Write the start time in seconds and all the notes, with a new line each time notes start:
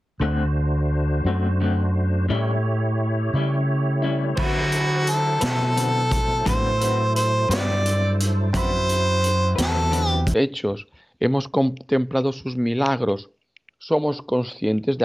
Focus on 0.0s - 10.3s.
0.19 D2 D3 A3 C4 D4 F#4 C5
1.24 F#2 A3 C4 F#4
1.61 D3 A3 C4 F#4
2.29 A2 G3 A3 C#4 E4 G4 C#5
3.33 C#3 G3 C#4 E4
4.02 G3 C#4 E4
4.35 D3 F#3 C4 E4 F#4 A4 B4 C5 B5, kick, crash
4.41 F#4
4.72 closed hi-hat
5.07 A4, closed hi-hat
5.41 B2 C4 F#4 B4, snare, closed hi-hat
5.76 D3 C4 F#4 B4, closed hi-hat
6.11 kick, closed hi-hat
6.46 A2 D3 C4 F#4 B4 C5, kick, closed hi-hat
6.80 C4 F#4 B4, closed hi-hat
7.15 C5, closed hi-hat
7.49 G2 C4 F#4 B4 D5, closed hi-hat
7.53 snare
7.86 closed hi-hat
8.20 closed hi-hat
8.53 F#2 D3 F#3 C4 E4 F#4 B4 C5 B5, kick, closed hi-hat
8.89 closed hi-hat
9.24 closed hi-hat
9.56 E2 C4 F#4 B4, closed hi-hat
9.61 A4, snare
9.91 D3 C4 F#4 B4, closed hi-hat
10.09 G4
10.27 kick, closed hi-hat